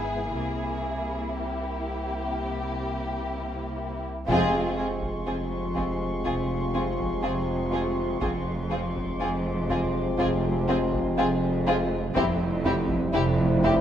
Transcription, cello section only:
0.00 0.31 G#2 medium
0.36 4.05 C3 soft
4.28 5.13 F2 medium
5.27 6.14 F2 medium
6.25 7.12 F2 soft
7.24 8.11 F2 soft
8.22 9.09 F2 medium
9.20 10.07 F2 medium
10.18 11.05 F2 medium
11.18 12.04 F2 medium
12.15 13.02 F2 medium
13.14 13.80 F2 medium

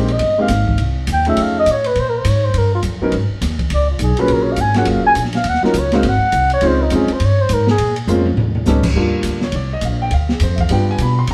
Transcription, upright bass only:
0.00 0.19 A#1 medium
0.20 0.48 G1 medium
0.49 0.78 G#1 medium
0.78 1.07 C2 medium
1.08 1.36 D#2 medium
1.37 1.66 F2 medium
1.66 1.95 A2 medium
1.96 2.24 A#2 medium
2.25 2.53 G#2 medium
2.54 2.82 G2 medium
2.83 3.00 F2 medium
3.01 muted upright bass stroke soft
3.12 3.29 G#2 medium
3.30 muted upright bass stroke soft
3.41 3.70 D#2 loud
3.70 3.99 C#2 medium
3.99 4.16 B1 medium
4.18 muted upright bass stroke soft
4.28 4.57 A#1 medium
4.57 4.86 G#1 medium
4.86 5.03 F#1 medium
5.05 muted upright bass stroke soft
5.16 5.44 A#1 medium
5.45 5.62 D#2 medium
5.63 muted upright bass stroke soft
5.74 6.03 C#2 loud
6.03 6.20 G#1 medium
6.22 muted upright bass stroke soft
6.33 6.61 C2 medium
6.62 6.90 C#2 loud
6.91 7.08 F2 medium
7.10 muted upright bass stroke soft
7.20 7.49 G2 medium
7.49 7.78 G#2 medium
7.78 8.07 A#2 medium
8.07 8.36 F2 loud
8.37 8.66 D#2 medium
8.66 8.94 C#2 medium
8.94 9.23 D#2 medium
9.23 9.52 D2 medium
9.53 9.81 C2 medium
9.81 10.10 A#1 loud
10.11 10.40 D2 medium
10.40 10.69 F2 medium
10.69 10.98 G2 medium
10.98 11.27 B2 medium
11.28 11.34 C3 medium

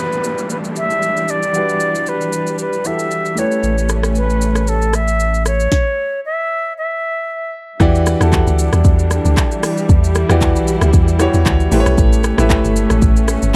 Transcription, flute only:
0.00 0.51 B4 medium
0.52 0.58 B4 medium
0.78 1.32 E5 loud
1.30 2.10 D5 loud
2.09 2.60 B4 medium
2.61 2.88 B4 medium
2.86 3.40 E5 loud
3.39 3.89 C#5 medium
4.17 4.70 B4 medium
4.69 4.96 A4 medium
4.95 5.46 E5 loud
5.47 6.20 C#5 loud
6.26 6.73 E5 loud
6.78 7.51 E5 medium

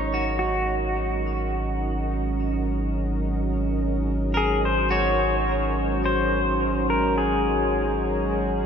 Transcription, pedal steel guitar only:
0.00 0.42 C#5 medium
0.39 2.05 F#4 medium
4.37 4.65 G#4 medium
4.65 4.91 C5 medium
4.92 6.05 C#5 loud
6.05 6.93 C5 medium
6.90 7.19 A#4 medium
7.18 8.66 G#4 medium

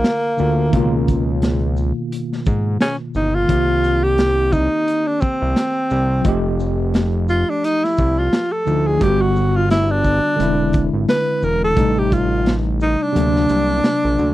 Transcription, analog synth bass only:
0.40 0.70 D2 loud
0.73 1.93 C#2 loud
2.47 2.78 G#2 medium
3.15 3.46 G1 medium
3.49 4.69 C2 loud
5.42 5.55 C2 medium
5.91 6.22 C2 medium
6.25 7.44 F1 loud
7.99 8.29 C2 medium
8.67 8.98 D2 medium
9.01 10.20 G1 loud
10.40 10.90 E1 loud
10.93 11.07 G#1 medium
11.43 11.74 E1 medium
11.77 12.96 A1 loud
13.16 13.46 D2 loud
13.50 13.81 C2 medium
14.04 14.17 A#1 medium
14.19 14.33 D2 medium

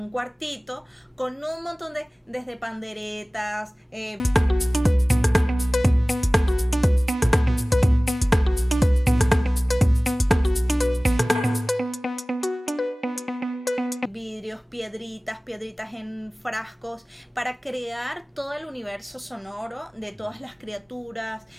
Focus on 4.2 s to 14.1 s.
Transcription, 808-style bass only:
4.25 4.62 F#1 medium
4.61 5.07 B1 medium
5.10 5.21 B1 medium
5.24 5.81 B1 loud
5.84 5.96 B1 loud
6.23 6.60 F#1 medium
6.59 7.05 B1 medium
7.22 7.31 A1 medium
7.72 7.81 B1 medium
7.83 7.94 B1 loud
8.22 8.59 F#1 medium
8.57 9.03 B1 medium
9.07 9.18 B1 medium
9.21 9.78 B1 loud
9.81 9.92 B1 loud
10.20 10.57 F#1 medium
10.56 11.02 B1 medium
11.05 11.16 A1 medium

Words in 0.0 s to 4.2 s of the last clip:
un cuartito con un montón de, desde panderetas, eh,